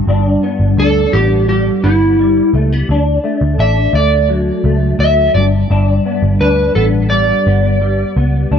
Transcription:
Already playing: D3
0.07 G1 G2 D4
0.43 B3
0.60 G1
0.77 D2 D4 A4
1.13 A1 B3 G4
1.48 G3 G4
1.83 G1 B3 E4
2.19 G3
2.54 C#2 A3
2.72 B3
2.89 D2 D4
3.24 A3
3.41 D2
3.58 A1 D4 E5
3.93 D2 A3 D5
4.29 F#3
4.64 C#2 A3
4.99 D2 F#3 E5
5.35 G1 G2 D5
5.70 G1 G2 D4
6.06 B3
6.22 G1
6.40 D2 D4 B4
6.75 A1 B3 A4
7.10 G3 D5
7.47 G1 B3
7.81 G3
8.16 C#2 B3
8.51 D2 D4

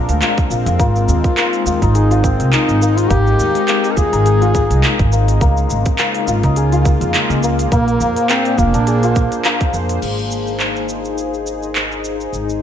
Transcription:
Already playing: A#2 G#3 A#3 C4 D4 F4 A#4
0.09 D2, open hi-hat, shaker
0.22 F4, clap, open hi-hat, shaker
0.38 kick, open hi-hat, shaker
0.50 A#1 F4, shaker
0.66 F2 F4, open hi-hat, shaker
0.79 G#1 A#3 F4, kick, open hi-hat, shaker
0.96 shaker
1.04 D#4
1.08 D#2, shaker
1.24 kick, open hi-hat, shaker
1.37 A#3, clap, open hi-hat, shaker
1.53 open hi-hat, shaker
1.66 D#2 F4, shaker
1.82 G#1 D#4, kick, open hi-hat, shaker
1.95 D#4 G#4, open hi-hat, shaker
2.11 F4, open hi-hat, shaker
2.24 A#3 C4, kick, shaker
2.40 C2, open hi-hat, shaker
2.53 D#4, clap, open hi-hat, shaker
2.69 G#1, open hi-hat, shaker
2.82 A#3, shaker
2.97 F4, open hi-hat, shaker
3.10 G#1 A#3 G4, kick, open hi-hat, shaker
3.27 shaker
3.39 D#2, shaker
3.55 open hi-hat, shaker
3.68 A#3, clap, open hi-hat, shaker
3.84 open hi-hat, shaker
3.91 A#4
3.97 D#2 F4 G#4, kick, shaker
4.13 G#1 D#4, open hi-hat, shaker
4.25 G#4, open hi-hat, shaker
4.41 F4, open hi-hat, shaker
4.55 A#3, kick, shaker
4.70 C2, open hi-hat, shaker
4.84 clap, open hi-hat, shaker
4.99 G#1, kick, open hi-hat, shaker
5.12 A#3, shaker
5.28 open hi-hat, shaker
5.41 C#2 C#3 A#3, kick, open hi-hat, shaker
5.57 shaker
5.69 G#1 A#3, shaker
5.86 kick, open hi-hat, shaker
5.99 A#3, clap, open hi-hat, shaker
6.06 F4
6.15 open hi-hat, shaker
6.28 G#1 F4, shaker
6.43 C#2 D#4, kick, open hi-hat, shaker
6.56 G#4, open hi-hat, shaker
6.72 F4, open hi-hat, shaker
6.85 A#3, kick, shaker
7.01 F2, open hi-hat, shaker
7.14 clap, open hi-hat, shaker
7.30 C#2, open hi-hat, shaker
7.43 A#3, shaker
7.59 open hi-hat, shaker
7.72 A#1 A#2 A#3, kick, open hi-hat, shaker
7.88 open hi-hat, shaker
7.94 C5
8.01 F2, shaker
8.06 G#4
8.17 open hi-hat, shaker
8.26 A#3 C4 D4, clap, open hi-hat, shaker
8.45 open hi-hat, shaker
8.58 F1 A#3 F4, kick, shaker
8.74 A#1 D4, open hi-hat, shaker
8.87 G#4, open hi-hat, shaker
9.03 F4, open hi-hat, shaker
9.16 kick, shaker
9.32 open hi-hat, shaker
9.45 A#3, clap, open hi-hat, shaker
9.61 kick, open hi-hat, shaker
9.73 F2 A#3, shaker
9.89 open hi-hat, shaker
10.02 G#1, crash, shaker
10.19 shaker
10.31 D#4, shaker
10.47 shaker
10.60 clap, shaker
10.76 shaker
10.89 shaker
11.05 shaker
11.18 shaker
11.34 shaker
11.47 shaker
11.63 shaker
11.76 clap, shaker
11.92 shaker
12.05 shaker
12.21 shaker
12.33 G#1, shaker
12.49 shaker

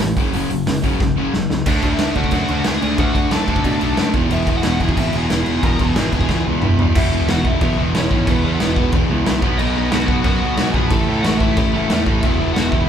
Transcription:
0.00 A1 A2 E3
0.17 F#1 F#2 C#3 F#3, kick, open hi-hat
0.33 F#1 F#2 C#3 F#3, open hi-hat
0.50 F#1 F#2 C#3, open hi-hat
0.67 F#1 F#2 C#3, snare, open hi-hat
0.83 F#1 F#2 C#3 F#3, kick, open hi-hat
1.00 F#1 F#2 C#3, kick, snare
1.17 F#1 F#2 C#3 F#3
1.34 F#1 F#2 C#3, snare
1.50 C#2 F#2 C#3, snare
1.66 D2 D3 A3 D4 D5, kick, crash
1.82 D2 D3 A3 D4, kick, crash
1.92 E4 E5
1.99 D2 D3 A3 D4, snare, crash
2.15 D2 D3 A3 D4 F#4 F#5, kick, crash
2.24 kick
2.31 F#2 D3 A3, kick, crash
2.35 D4
2.48 D2 D3 A3 D4, crash
2.64 D2 D3 A3 D4 G#4 G#5, snare, crash
2.82 D2 D3 A3 D4, crash
2.98 D2 D3 A3 D4 F#4 F#5, kick, crash
3.15 D2 D3 A3 D4, kick, crash
3.31 F#2 D3 A3 D4 A4 A5, snare, crash
3.47 D2 D3 A3 D4, kick, crash
3.56 kick
3.63 B2 D3 A3 D4, kick, crash
3.81 B1 D3 A3 D4, crash
3.97 F#2 D3 A3 D4, snare, crash
4.14 E1 E2 B2 E3, kick, crash
4.31 E1 E2 B2 E3 E4 E5, crash
4.47 E1 E2 B2 E3, kick, crash
4.57 F#4 F#5
4.63 E1 E2 B2 E3, snare, crash
4.80 E1 E2 B2 E3 G#4 G#5, kick, crash
4.89 kick
4.97 G#1 E2 B2 E3 E4 E5, kick, crash
5.13 E1 E2 B2 E3 G#5, crash
5.17 G#4
5.30 E1 E2 B2 E3, snare, crash
5.46 E1 E2 B2 E3, crash
5.63 E1 E2 B2 E3 A#4 A#5, kick, crash
5.79 E1 E2 B2 E3 G#4 G#5, kick, crash
5.96 G#1 E2 B2 E3, snare, crash
6.12 E1 E2 B2 E3, kick, crash
6.21 kick
6.29 C#2 E2 B2 E3, kick, snare
6.46 C#2 E2 B2 E3
6.62 E1 E2 B2 E3, mid tom
6.79 E2 B2 E3, floor tom
6.95 E1 E2 B2 E3 E4 E5, kick, crash
7.13 E2 B2 E3
7.28 E1 E2 B2 E3 F#4 F#5, snare, crash
7.45 E2 B2 E3 E4 E5, kick
7.61 B1 E2 B2 E3, kick, crash
7.78 E1 E2 B2 E3
7.95 E1 E2 B2 E3 C#4 C#5, snare, crash
8.11 G#1 E2 B2 E3, kick
8.27 E1 E2 B2 E3 B3 B4, kick, crash
8.44 E2 B2 E3
8.60 E1 E2 B2 E3, snare, crash
8.76 E2 B2 E3, kick
8.92 E1 E2 B2 E3, kick, crash
9.10 C#2 E2 B2 E3
9.26 B1 E2 B2 E3, snare, crash
9.42 B1 B2 F#3 B3, kick
9.58 B1 B2 F#3 B3 D#4 D#5, crash
9.75 B2 F#3 B3
9.91 B1 B2 F#3 B3 F#4 F#5, snare, crash
10.08 B2 F#3 B3, kick
10.22 F#2 B2 F#3 B3 F#4 F#5, kick, crash
10.40 B1 B2 F#3 B3
10.57 B1 B2 F#3 B3, snare, crash
10.72 A#1 B2 F#3 B3 G#4 G#5, kick
10.88 A1 A2 A4 A5, kick, crash
10.92 E3 A3
11.08 A2 E3 A3
11.21 A1 A2 F#4 F#5, snare, crash
11.25 E3 A3
11.39 A3 E4 E5, kick
11.43 A2 E3
11.57 A1 A2 E3 A3, kick, crash
11.74 F#1 A2 E3 A3
11.90 E2 A2 E3 A3, snare, crash
12.06 A1 A2 E3 A3, kick
12.21 E1 E2 B2 E5, kick, crash
12.25 E3 E4
12.40 E2 B2 E3
12.53 E2 B2 E3 F#5, snare, crash
12.58 E1 F#4
12.69 B2 E3 E5, kick
12.74 E2 E4

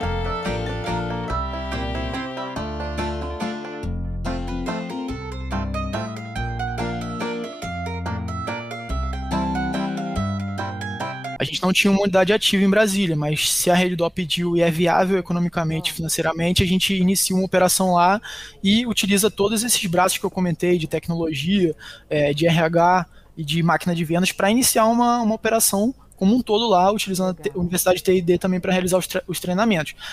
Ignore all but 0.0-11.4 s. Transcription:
Already playing: G4 A4
0.01 F1 F2 A#3 F5
0.24 D4 E5
0.43 A1 F3 A#3 D4 F4 G4 D5 F5 A#5
0.47 F4
0.66 D4 F4 A5
0.84 F3 A#3 D4 F4 D5 F5 A#5
0.88 A#1 A#3 D4 F4
1.10 A#3
1.23 F#4
1.28 C2 C3 G3 G4 E5
1.53 E4
1.71 A#2 C4 E4 G4 C5 D5 G5
1.95 E4 C5
2.13 C3 C4 E4 C5 G5
2.37 G3 E5
2.56 D2 D3 A3 F4 D5
2.80 D4
2.98 D3 A3 D4 F4 D5 A5
3.21 D3 D4 F4
3.40 D3 A3 D4 F4 D5 A5
3.65 D4
3.83 F1 F2
4.24 F3 A3 C4 F4
4.47 C4 F4 B4
4.66 F3 A3 C4 F4 C5
4.90 C4 F4 A#4
5.08 C2 C3 A4
5.32 C5
5.51 G2 A3 C4 F4 D5
5.74 D#5
5.93 A2 A3 C4 F4 E5
6.16 F5
6.36 A#1 A#2 G5
6.59 F#5
6.78 F3 A#3 D4 F4 F5
7.01 E5
7.20 F3 A#3 D4 F4 D5
7.44 D4 F4 E5
7.62 F2 F5
7.86 A#4
8.06 A2 A#3 D4
8.28 E5
8.47 A#2 A#3 D4 D5
8.71 F5
8.89 C2 C3 E5
9.13 G5
9.31 E3 G3 C4 E4 A5
9.55 F#5
9.73 E3 G3 C4 E4 G5
9.97 F5
10.16 G2 E5
10.40 F5
10.58 A#2 G3 C4 E4 G5
10.81 G#5
11.00 C3 G3 C4 E4 G5
11.24 F5

